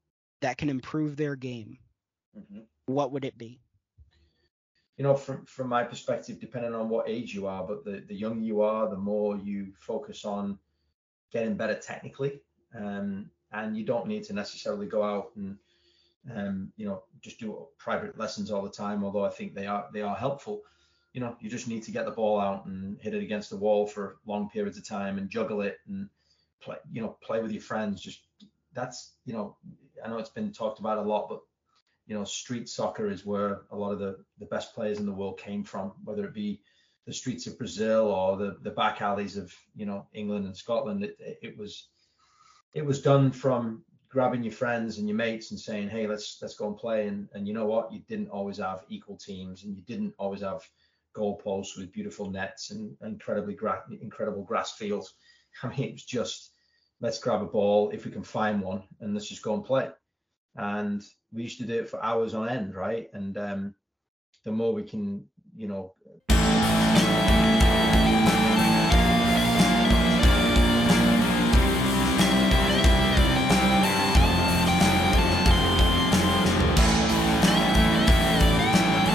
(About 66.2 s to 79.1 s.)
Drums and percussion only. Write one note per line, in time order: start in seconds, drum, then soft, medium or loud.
66.30 kick loud
66.30 crash loud
66.63 open hi-hat medium
66.80 snare soft
66.96 snare loud
66.96 open hi-hat medium
67.28 kick medium
67.28 open hi-hat medium
67.60 kick loud
67.60 open hi-hat medium
67.93 kick medium
67.93 open hi-hat medium
68.26 snare loud
68.26 open hi-hat medium
68.58 open hi-hat medium
68.92 kick loud
68.92 open hi-hat medium
69.25 open hi-hat medium
69.59 snare loud
69.59 open hi-hat medium
69.90 kick medium
69.90 open hi-hat medium
70.09 snare soft
70.23 kick loud
70.23 open hi-hat loud
70.56 kick medium
70.56 open hi-hat medium
70.89 snare loud
70.89 open hi-hat medium
71.21 open hi-hat medium
71.53 kick loud
71.53 open hi-hat medium
71.86 open hi-hat medium
72.04 snare soft
72.18 snare loud
72.18 open hi-hat medium
72.51 kick medium
72.51 open hi-hat medium
72.69 snare soft
72.84 kick loud
72.84 open hi-hat medium
73.17 kick medium
73.17 open hi-hat medium
73.49 snare loud
73.49 open hi-hat medium
73.83 open hi-hat medium
74.15 kick loud
74.15 open hi-hat medium
74.48 open hi-hat medium
74.65 snare soft
74.80 snare loud
74.80 open hi-hat medium
75.13 kick medium
75.13 open hi-hat medium
75.31 snare soft
75.46 kick loud
75.46 open hi-hat medium
75.79 kick medium
75.79 open hi-hat medium
76.12 snare loud
76.12 open hi-hat medium
76.45 snare medium
76.60 floor tom loud
76.77 kick loud
76.77 crash loud
77.09 open hi-hat medium
77.27 snare soft
77.42 snare loud
77.42 open hi-hat loud
77.74 kick medium
77.74 open hi-hat medium
78.07 kick loud
78.07 open hi-hat loud
78.40 kick medium
78.40 open hi-hat medium
78.73 snare loud
78.73 open hi-hat medium
79.06 open hi-hat medium